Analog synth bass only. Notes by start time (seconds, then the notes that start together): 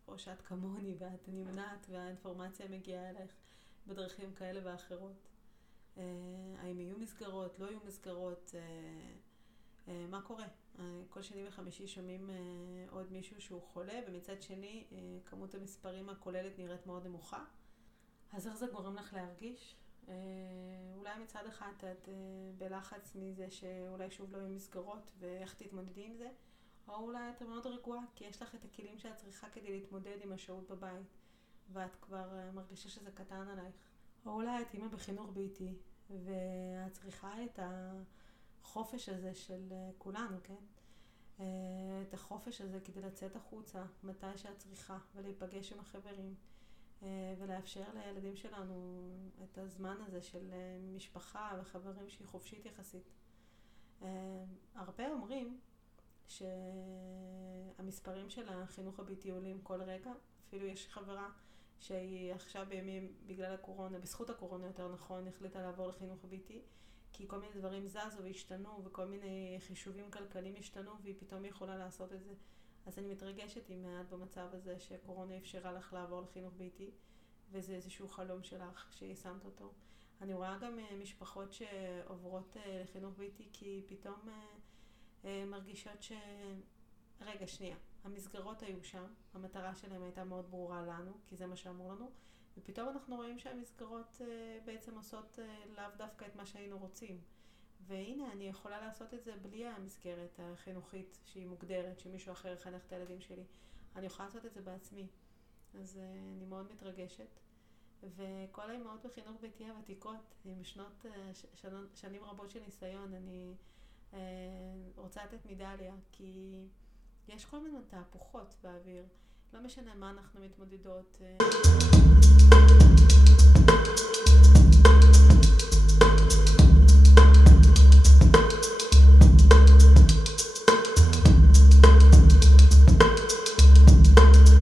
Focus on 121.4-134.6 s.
121.64 E2
121.93 C#2
123.10 C#2
123.39 C#2
124.26 C#2
125.43 G#1
125.72 G#1
126.31 G#1
126.59 C#2
127.76 C#2
128.05 C#2
128.92 C#2
130.97 E2
131.26 C#2
132.42 C#2
132.71 C#2
133.58 C#2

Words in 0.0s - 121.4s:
או שאת כמוני ואת נמנעת והאינפורמציה מגיעה אלייך בדרכים כאלה ואחרות? אה, האם יהיו מסגרות? לא יהיו מסגרות? מה קורה? כל שני וחמישי שומעים עוד מישהו שהוא חולה, ומצד שני כמות המספרים הכוללת נראית מאוד נמוכה. אז איך זה גורם לך להרגיש? אולי מצד אחד את בלחץ מזה שאולי שוב לא יהיו מסגרות ואיך תתמודדי עם זה, או אולי את מאוד רגועה כי יש לך את הכלים שאת צריכה כדי להתמודד עם השהות בבית ואת כבר מרגישה שזה קטן עלייך. או אולי את אימא בחינוך ביתי ואת צריכה את החופש הזה של כולנו, כן? את החופש הזה כדי לצאת החוצה מתי שאת צריכה ולהיפגש עם החברים. ולאפשר לילדים שלנו את הזמן הזה של משפחה וחברים שהיא חופשית יחסית. הרבה אומרים שהמספרים של החינוך הביתי עולים כל רגע, אפילו יש חברה שהיא עכשיו בימים, בגלל הקורונה, בזכות הקורונה יותר נכון, החליטה לעבור לחינוך הביתי, כי כל מיני דברים זזו והשתנו וכל מיני חישובים כלכליים השתנו והיא פתאום יכולה לעשות את זה. אז אני מתרגשת אם את במצב הזה שקורונה אפשרה לך לעבור לחינוך ביתי, וזה איזשהו חלום שלך שיישמת אותו. אני רואה גם אה, משפחות שעוברות אה, לחינוך ביתי כי פתאום אה, מרגישות ש... רגע, שנייה. המסגרות היו שם, המטרה שלהם הייתה מאוד ברורה לנו, כי זה מה שאמרו לנו, ופתאום אנחנו רואים שהמסגרות בעצם עושות לאו דווקא את מה שהיינו רוצים. והנה, אני יכולה לעשות את זה בלי המסגרת החינוכית שהיא מוגדרת, שמישהו אחר יחנך את הילדים שלי. אני יכולה לעשות את זה בעצמי. אז uh, אני מאוד מתרגשת. וכל האימהות בחינוך ביתי הוותיקות, עם שנות, uh, שנים, רבות של ניסיון, אני רוצה לתת מדליה, כי יש כל מיני תהפוכות באוויר. לא משנה מה אנחנו מתמודדות,